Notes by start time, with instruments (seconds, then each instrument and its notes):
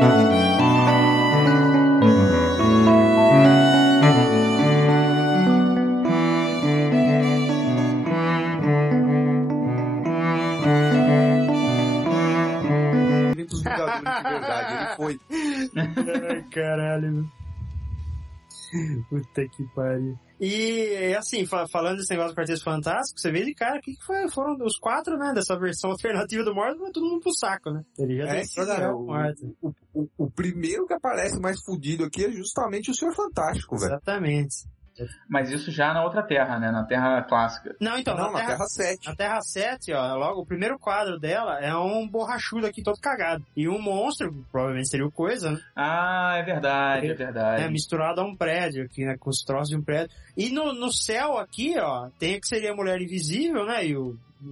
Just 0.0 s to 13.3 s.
Already playing: woodwind section B2, glockenspiel C#6
0.01 cello B2, woodwind section A3 D4, tine electric piano A4, violin F#5
0.15 cello A2
0.30 cello F#2, violin G5
0.59 cello B2, tine electric piano D4, violin A5, glockenspiel B5
0.79 glockenspiel D6
0.87 tine electric piano D4, violin B5
1.30 cello D3
1.46 tine electric piano C#4, glockenspiel F#6
1.74 tine electric piano C#4
2.01 cello A2, woodwind section G3 B3 F#4, tine electric piano B4, violin C#5
2.16 cello G2
2.30 cello E2
2.59 cello A2, tine electric piano E4, glockenspiel C#6
2.87 tine electric piano E4, violin E5
3.17 glockenspiel A5
3.29 cello C#3
3.44 tine electric piano C#4, violin F#5
3.74 tine electric piano C#4
4.01 cello D3, woodwind section D3, tine electric piano A4, violin D5
4.16 cello B2
4.30 cello A2
4.59 cello D3, tine electric piano D4
4.89 tine electric piano D4, violin F#5
5.31 cello F#3
5.47 tine electric piano B3, glockenspiel D6
5.76 tine electric piano B3
6.05 cello E3, tine electric piano E4, violin D5
6.62 cello D3, tine electric piano D4
6.92 tine electric piano B3, violin E5
7.05 cello D3
7.22 violin D5
7.49 tine electric piano D4, violin C#5
7.63 cello B2
7.77 tine electric piano D4, violin C#5
8.06 cello E3, tine electric piano E4, violin B4
8.62 cello D3, tine electric piano D4
8.91 tine electric piano B3
9.06 cello D3
9.50 tine electric piano D4
9.63 cello B2
9.78 tine electric piano D4
10.05 cello E3, tine electric piano E4
10.35 violin D5
10.62 cello D3, tine electric piano D4, violin F#5
10.91 tine electric piano B3, violin E5
11.05 cello D3
11.48 tine electric piano D4
11.54 violin D5
11.63 cello B2
11.79 tine electric piano D4
12.06 cello E3, tine electric piano E4
12.10 violin C#5
12.64 cello D3, tine electric piano D4
12.93 tine electric piano B3, violin B4
13.07 cello D3